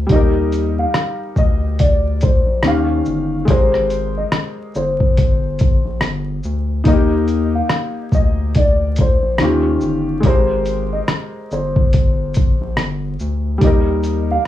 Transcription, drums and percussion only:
0.09 kick, closed hi-hat
0.52 closed hi-hat, shaker
0.94 cross-stick, closed hi-hat
1.36 kick, shaker
1.79 kick, closed hi-hat
2.21 kick, closed hi-hat, shaker
2.62 cross-stick, closed hi-hat
3.05 shaker
3.48 kick, closed hi-hat
3.74 cross-stick
3.90 closed hi-hat, shaker
4.32 cross-stick, closed hi-hat
4.75 shaker
5.00 kick
5.17 kick, closed hi-hat
5.59 kick, closed hi-hat, shaker
6.01 cross-stick, closed hi-hat
6.43 shaker
6.85 kick, closed hi-hat
7.28 closed hi-hat, shaker
7.69 cross-stick, closed hi-hat
8.12 kick, shaker
8.55 kick, closed hi-hat
8.96 kick, closed hi-hat, shaker
9.38 cross-stick, closed hi-hat
9.81 shaker
10.23 kick, closed hi-hat
10.66 closed hi-hat, shaker
11.08 cross-stick, closed hi-hat
11.51 shaker
11.76 kick
11.93 kick, closed hi-hat
12.34 kick, closed hi-hat, shaker
12.77 cross-stick, closed hi-hat
13.20 shaker
13.61 kick, closed hi-hat
14.04 closed hi-hat, shaker

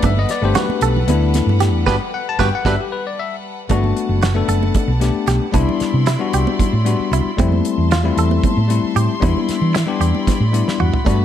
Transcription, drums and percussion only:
0.02 kick, closed hi-hat, muted conga, low conga
0.17 high conga
0.29 snare, closed hi-hat
0.55 snare, closed hi-hat, low conga
0.70 muted conga, low conga
0.81 closed hi-hat
0.96 low conga
1.08 closed hi-hat, high conga
1.34 snare, closed hi-hat, muted conga, low conga
1.49 low conga
1.60 snare, closed hi-hat, low conga
1.87 kick, snare, muted conga
2.39 kick, snare, muted conga
2.65 kick, snare, muted conga
3.69 kick, closed hi-hat, muted conga
3.84 high conga, low conga
3.97 closed hi-hat
4.22 snare, closed hi-hat
4.49 closed hi-hat
4.63 muted conga
4.74 kick, closed hi-hat, high conga, low conga
4.89 low conga
5.01 snare, closed hi-hat
5.27 snare, closed hi-hat
5.42 low conga
5.54 kick, closed hi-hat, muted conga
5.69 high conga, low conga
5.80 snare, closed hi-hat
6.06 snare, closed hi-hat
6.33 closed hi-hat
6.47 muted conga
6.59 kick, closed hi-hat, high conga, low conga
6.86 closed hi-hat
7.00 low conga
7.13 closed hi-hat, low conga
7.26 low conga
7.38 kick, closed hi-hat, muted conga
7.52 high conga, low conga
7.65 closed hi-hat
7.91 snare, closed hi-hat
8.18 closed hi-hat
8.31 muted conga
8.43 kick, closed hi-hat, high conga, low conga
8.58 low conga
8.70 closed hi-hat
8.84 low conga
8.96 closed hi-hat, low conga
9.10 low conga
9.22 kick, closed hi-hat, muted conga
9.37 high conga, low conga
9.49 snare, closed hi-hat, low conga
9.75 snare, closed hi-hat, low conga
10.01 closed hi-hat
10.15 muted conga, low conga
10.27 kick, snare, closed hi-hat, high conga, low conga
10.54 closed hi-hat
10.68 snare
10.80 mid tom
10.94 floor tom
11.06 kick, closed hi-hat, muted conga
11.19 high conga

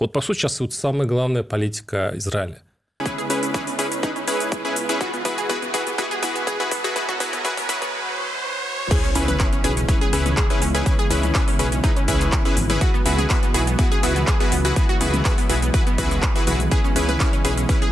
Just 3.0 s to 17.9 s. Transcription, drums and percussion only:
3.06 kick, closed hi-hat, cabasa
3.18 closed hi-hat, cabasa
3.30 open hi-hat, cabasa
3.43 closed hi-hat, cabasa
3.54 kick, closed hi-hat, cabasa
3.67 open hi-hat, cabasa
3.79 open hi-hat, cabasa
3.92 closed hi-hat, cabasa
4.03 kick, closed hi-hat, cabasa
4.16 closed hi-hat, cabasa
4.28 open hi-hat, cabasa
4.40 closed hi-hat, cabasa
4.52 kick, closed hi-hat, cabasa
4.65 closed hi-hat, cabasa
4.76 open hi-hat, cabasa
4.89 closed hi-hat, cabasa
5.01 kick, closed hi-hat, cabasa
5.14 closed hi-hat, cabasa
5.25 kick, open hi-hat, cabasa
5.38 closed hi-hat, cabasa
5.49 kick, closed hi-hat, cabasa
5.62 closed hi-hat, cabasa
5.74 kick, open hi-hat, cabasa
5.87 closed hi-hat, cabasa
5.98 kick, closed hi-hat, cabasa
6.11 closed hi-hat, cabasa
6.23 kick, open hi-hat, cabasa
6.36 closed hi-hat, cabasa
6.47 kick, closed hi-hat, cabasa
6.60 closed hi-hat, cabasa
6.71 kick, open hi-hat, cabasa
6.84 closed hi-hat, cabasa
6.96 kick, closed hi-hat, cabasa
7.09 kick, closed hi-hat, cabasa
7.20 kick, open hi-hat, cabasa
7.33 kick, closed hi-hat, cabasa
7.45 kick, closed hi-hat, cabasa
7.57 kick, open hi-hat, cabasa
7.69 kick, open hi-hat, cabasa
7.82 kick, closed hi-hat, cabasa
8.91 kick, closed hi-hat, crash, cabasa
9.04 cabasa
9.15 open hi-hat, high conga, cabasa
9.28 closed hi-hat, mid tom, high conga, cabasa
9.40 kick, clap, closed hi-hat, cabasa
9.53 closed hi-hat, cabasa
9.64 open hi-hat, cabasa
9.77 closed hi-hat, cabasa
9.89 kick, closed hi-hat, cabasa
10.01 closed hi-hat, high conga, cabasa
10.13 open hi-hat, cabasa
10.26 closed hi-hat, mid tom, high conga, cabasa
10.37 kick, clap, closed hi-hat, cabasa
10.50 closed hi-hat, cabasa
10.62 open hi-hat, cabasa
10.75 closed hi-hat, cabasa
10.86 kick, closed hi-hat, cabasa
10.99 closed hi-hat, cabasa
11.11 open hi-hat, high conga, cabasa
11.23 closed hi-hat, mid tom, high conga, cabasa
11.35 kick, clap, closed hi-hat, cabasa
11.48 open hi-hat, cabasa
11.59 open hi-hat, cabasa
11.72 closed hi-hat, cabasa
11.84 kick, closed hi-hat, cabasa
11.96 closed hi-hat, cabasa
12.08 kick, open hi-hat, cabasa
12.21 clap, closed hi-hat, cabasa
12.32 kick, clap, closed hi-hat, cabasa
12.45 closed hi-hat, cabasa
12.57 open hi-hat, mid tom, cabasa
12.70 closed hi-hat, mid tom, cabasa
12.81 kick, closed hi-hat, cabasa
12.95 cabasa
13.06 open hi-hat, high conga, cabasa
13.18 closed hi-hat, mid tom, high conga, cabasa
13.30 kick, clap, closed hi-hat, cabasa
13.43 closed hi-hat, cabasa
13.54 open hi-hat, cabasa
13.67 closed hi-hat, cabasa
13.79 kick, closed hi-hat, cabasa
13.92 closed hi-hat, high conga, cabasa
14.03 open hi-hat, cabasa
14.16 closed hi-hat, mid tom, high conga, cabasa
14.27 kick, clap, closed hi-hat, cabasa
14.40 closed hi-hat, cabasa
14.52 open hi-hat, cabasa
14.65 closed hi-hat, cabasa
14.76 kick, closed hi-hat, cabasa
14.89 closed hi-hat, cabasa
15.01 open hi-hat, high conga, cabasa
15.14 closed hi-hat, mid tom, high conga, cabasa
15.25 kick, clap, closed hi-hat, cabasa
15.38 open hi-hat, cabasa
15.50 open hi-hat, cabasa
15.62 closed hi-hat, cabasa
15.74 kick, closed hi-hat, cabasa
15.87 closed hi-hat, cabasa
15.98 kick, open hi-hat, cabasa
16.11 clap, closed hi-hat, cabasa
16.23 kick, clap, closed hi-hat, cabasa
16.36 closed hi-hat, cabasa
16.47 open hi-hat, mid tom, cabasa
16.60 closed hi-hat, mid tom, cabasa
16.71 kick, closed hi-hat, cabasa
16.85 cabasa
16.96 open hi-hat, high conga, cabasa
17.09 closed hi-hat, mid tom, high conga, cabasa
17.20 kick, clap, closed hi-hat, cabasa
17.33 closed hi-hat, cabasa
17.45 open hi-hat, cabasa
17.57 closed hi-hat, cabasa
17.69 kick, closed hi-hat, cabasa
17.82 closed hi-hat, high conga, cabasa

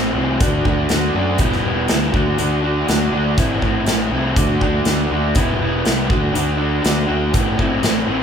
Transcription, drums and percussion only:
0.40 kick, closed hi-hat
0.65 kick
0.89 snare, closed hi-hat
1.38 kick, closed hi-hat
1.52 snare
1.88 snare, closed hi-hat
2.14 kick
2.38 closed hi-hat
2.88 snare, closed hi-hat
3.38 kick, closed hi-hat
3.62 kick
3.86 snare, closed hi-hat
4.36 kick, closed hi-hat
4.61 kick
4.85 snare, closed hi-hat
5.35 kick, closed hi-hat
5.85 snare, closed hi-hat
6.10 kick
6.35 closed hi-hat
6.84 snare, closed hi-hat
7.34 kick, closed hi-hat
7.59 kick
7.83 snare, closed hi-hat

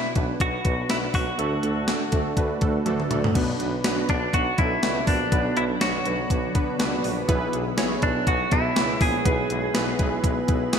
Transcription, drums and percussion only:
0.15 kick, closed hi-hat
0.40 kick, closed hi-hat
0.65 kick, closed hi-hat
0.89 snare, closed hi-hat
1.14 kick, open hi-hat
1.39 closed hi-hat
1.63 closed hi-hat
1.88 snare, closed hi-hat
2.12 kick, closed hi-hat
2.37 kick, closed hi-hat
2.61 kick, closed hi-hat
2.86 closed hi-hat, high tom
3.00 mid tom
3.11 closed hi-hat, mid tom
3.24 floor tom
3.35 kick, closed hi-hat, crash
3.60 closed hi-hat
3.84 snare, closed hi-hat
4.09 kick, closed hi-hat
4.33 kick, closed hi-hat
4.58 kick, closed hi-hat
4.83 snare, closed hi-hat
5.07 kick, open hi-hat
5.32 kick, closed hi-hat
5.57 closed hi-hat
5.81 snare, closed hi-hat
6.06 closed hi-hat
6.30 kick, closed hi-hat
6.55 kick, closed hi-hat
6.80 snare, closed hi-hat
7.04 open hi-hat
7.29 kick, closed hi-hat
7.53 closed hi-hat
7.78 snare, closed hi-hat
8.02 kick, closed hi-hat
8.27 kick, closed hi-hat
8.51 kick, closed hi-hat
8.76 snare, closed hi-hat
9.01 kick, open hi-hat
9.25 kick, closed hi-hat
9.50 closed hi-hat
9.75 snare, closed hi-hat
9.99 kick, closed hi-hat
10.24 kick, closed hi-hat
10.48 kick, closed hi-hat
10.73 snare, closed hi-hat

